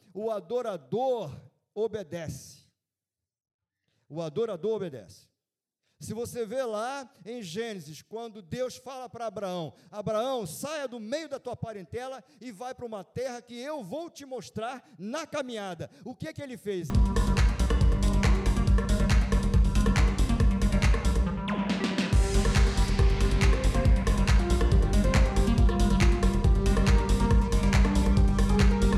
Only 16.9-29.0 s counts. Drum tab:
CC |------------------------------------------------------------------------------------------------|------------------------------------------------------------------------------------------------|------------------------------------------------------------------------------------------------|x-----------------------------------------------------------------------------------------------|
HH |x-----x-----o-----x-----x-----x-----o-----x-----x-----x-----o--x--x-----x-----x-----o-----x-----|x-----x-----o-----x-----x-----x-----o-----x-----x-----o-----o--x--x-----x-----x-----o-----x-----|x-----x-----o-----x-----x-----x-----o-----x-----------------------------------------------------|x-----x-----o-----x-----x-----x-----o-----x-----x-----x-----o-----x-----x-----x-----o-----x-----|
CP |------------------------x-----------------------------------------------x-----------------------|------------------------x-----------------------------------------------x-----------------------|------------------------x-----------------------------------------------------------------------|------------------------x-----------------------------------------------x-----------------------|
SD |------------r-----------r-----------------r-----------r-----------------r-----------r-----------|------r-----------r-----------------r-----------r-----------------r-----------r-----------------|r-----------r-----------------r-----------r-----------------------------o-------o-------o-------|r-----------------r-----------r-----------------r-----------r-----------------r-----------r-----|
BD |o-----------------------o-----------------------o-----------------------o-----------------------|o-----------------------o-----------------------o-----------------------o-----------------------|o-----------------------o-----------------------------------------------------------------------|o-----------------------o-----------------------o-----------------------o-----------------------|

CC |------------------------------------------------------------------------------------------------|------------------------------------------------------------------------------------------------|------------------------------------------------------------------------------------------------|
HH |x-----x-----o-----x-----x-----x-----o-----x-----x-----x-----o-----x-----x-----x-----o-----x-----|x-----x-----o-----x-----x-----x-----o-----x-----x-----x-----o-----x-----x-----x-----o-----x-----|x-----x-----o-----x-----x-----x-----o-----x-----x-----x-----o-----x-----x-----x-----o-----x-----|
CP |------------------------x-----------------------------------------------x-----------------------|------------------------x-----------------------------------------------x-----------------------|------------------------x-----------------------------------------------x-----------------------|
SD |------------r-----------r-----------------r-----------r-----------------r-----------r-----------|------r-----------r-----------------r-----------r-----------------r-----------r-----------------|r-----------r-----------------r-----------r-----------------r-----------r-----------------r-----|
BD |o-----------------------o-----------------------o-----------------------o-----------------------|o-----------------------o-----------------------o-----------------------o-----------------------|o-----------------------o-----------------------o-----------------------o-----------------------|